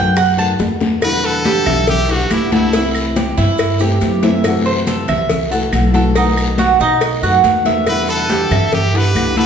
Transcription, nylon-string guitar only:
Already playing: D#3 A3 B3 F#4
0.16 muted nylon-string guitar stroke
0.37 D#3 A3 B3 F#4
0.58 D#3 A3 B3 F#4
1.01 B2 D3 G3 B3 E4
1.87 muted nylon-string guitar stroke
2.08 D3 G3 B3 E4
2.30 D3 G3 B3 E4
2.51 D3 G3 B3 E4
2.73 C3 E3 A3 C4 E4
3.58 muted nylon-string guitar stroke
3.80 E3 A3 C4 E4
4.01 E3 A3 C4 E4
4.22 E3 A3 C4 E4
4.44 C3 E3 A3 E4 F#4
5.30 muted nylon-string guitar stroke
5.51 E3 A3 E4 F#4
5.72 E3 A3 E4 F#4
5.94 E3 A3 E4 F#4
6.15 B2 D#3 A3 B3 F#4
7.01 muted nylon-string guitar stroke
7.23 D#3 A3 B3 F#4
7.44 D#3 A3 B3 F#4
7.65 D#3 A3 B3 F#4
7.86 B2 D3 G3 B3 E4
8.72 muted nylon-string guitar stroke
8.94 D3 G3 B3 E4
9.15 D3 G3 B3 E4
9.36 D3 G3 B3 E4

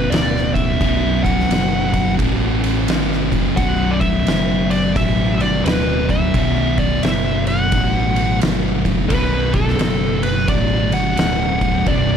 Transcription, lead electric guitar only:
Already playing: B4
0.10 D5
0.54 E5
1.23 F#5
3.57 F#5
3.91 D5
4.00 E5
4.70 D5
4.97 E5
5.41 D5
5.65 B4
6.10 E5
6.78 D5
7.03 E5
7.48 F#5
9.09 B4
9.54 A4
10.23 B4
10.49 D5
10.93 F#5
11.88 D5

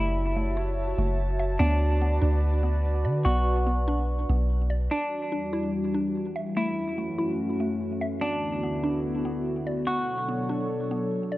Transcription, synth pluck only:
Already playing: A3
0.36 A3
0.57 E4
0.98 A3
1.39 E5
1.60 B3
2.02 B3
2.22 D4
2.63 B3
3.05 D5
3.26 B3
3.67 B3
3.88 D4
4.29 B3
4.70 D5
4.91 D4
5.32 D4
5.53 E4
5.94 D4
6.36 E5
6.57 A3
6.98 A3
7.18 E4
7.60 A3
8.01 E5
8.22 B3
8.63 B3
8.84 D4
9.25 B3
9.67 D5
9.88 B3
10.29 B3
10.49 D4
10.91 B3
11.32 D5

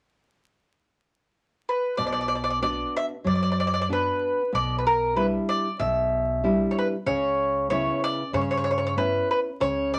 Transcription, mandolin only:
1.69 B4
1.97 D5
2.07 D5
2.12 D5
2.21 D5
2.28 D5
2.35 D5
2.44 D5
2.50 D5
2.63 D5
2.96 E5
3.27 D5
3.35 D5
3.43 D5
3.52 D5
3.60 D5
3.67 D5
3.74 D5
3.81 D5
3.93 B4
4.55 D5
4.78 B4
4.87 A#4
5.17 B4
5.49 D5
5.80 E5
6.71 C#5
6.79 B4
7.06 C#5
7.70 C#5
8.04 D5
8.34 C#5
8.41 C#5
8.51 C#5
8.57 C#5
8.64 C#5
8.71 C#5
8.78 C#5
8.87 C#5
8.98 B4
9.31 B4
9.61 C#5
9.94 D5

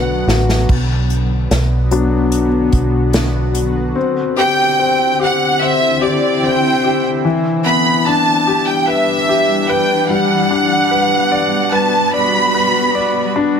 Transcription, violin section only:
Already playing: F#5
4.38 G5
5.22 F#5
5.61 E5
6.02 D5
6.43 G5
7.65 B5
8.07 A5
8.67 G5
8.87 E5
9.69 G5
10.10 F#5
11.72 A5
12.13 B5

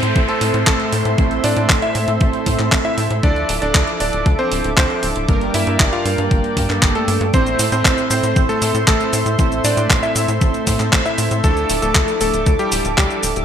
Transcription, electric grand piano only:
Already playing: C4 C5
0.29 A3 A4
0.67 A3 A4
1.44 D4 D5
1.82 E4 E5
2.85 E4 E5
3.23 D4 D5
3.62 D4 D5
4.01 D4 D5
4.39 C4 C5
4.77 C4 C5
5.54 E4 E5
5.93 F4 F5
6.95 A3 A4
7.34 C4 C5
7.72 C4 C5
8.11 C4 C5
8.49 A3 A4
8.87 A3 A4
9.64 D4 D5
10.03 E4 E5
11.06 E4 E5
11.44 A3 A4
11.82 A3 A4
12.21 A3 A4
12.59 G3 G4
12.98 G3 G4

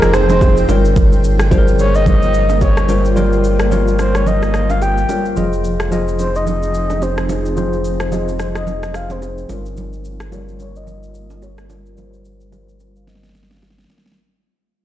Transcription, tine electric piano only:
Already playing: F3 F4 G#4 C5 D#5 F5
0.68 G3 F4 A#4 C#5
1.50 G3 F4 G#4 C5
1.58 A#4
2.88 G3 F4 A#4 C5
3.15 G3 F4 A#4 C#5
3.70 G3 F4 A#4 C#5
5.08 G3 F4 A#4 C#5
5.36 F3 F4 G#4 D#5
5.91 F3 F4 G#4 D#5
7.28 F3 F4 G#4 C5
7.56 F3 F4 G#4 C5
8.11 F3 F4 G#4 D#5
9.49 G3 F4 A#4 C#5
10.31 G3 F4 A#4 C#5
11.69 G3 F4 A#4 C#5
11.96 G3 F4 A#4 C5
12.51 G3 F4 A#4 C5
13.89 G3 F4 A#4 C#5

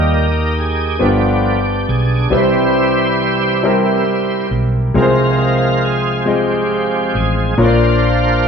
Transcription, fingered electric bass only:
Already playing: D#2
1.01 G1
1.89 B1
2.31 C2
4.51 B1
4.95 C2
7.15 A1
7.57 A#1

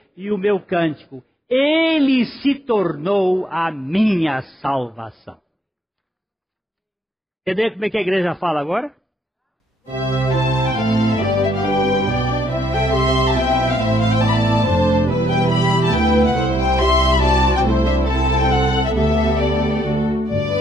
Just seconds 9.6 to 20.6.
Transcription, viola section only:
9.89 C4 G4
10.33 E4
10.77 C4 E4
11.20 B3 G4
11.64 D4
11.86 C4
12.07 B3 D4
12.29 D4
12.51 C4 E4
12.72 A4
12.94 C4 G4
13.37 E4
13.81 E4
14.24 B3
14.66 A3 D4
15.08 G3 E4
15.30 E4
15.93 B3
16.36 A3 E4
16.58 G3
16.79 G4
17.22 C4 F#4
17.65 A3 E4
17.86 D4
18.08 C4
18.51 A4
18.95 B3 G4
19.85 A3 F#4
20.51 B3 D4

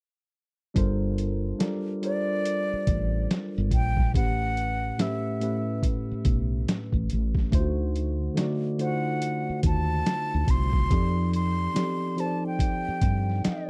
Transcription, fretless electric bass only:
0.77 G1
2.73 muted fretless electric bass stroke
2.88 A1
3.58 G1
3.72 A#1
4.15 A1
6.11 muted fretless electric bass stroke
6.26 B1
6.94 A1
7.12 A1
7.53 D2
9.49 muted fretless electric bass stroke
9.64 D#2
10.34 D2
10.48 C2
10.92 F2
12.88 muted fretless electric bass stroke
13.03 G2
13.47 muted fretless electric bass stroke

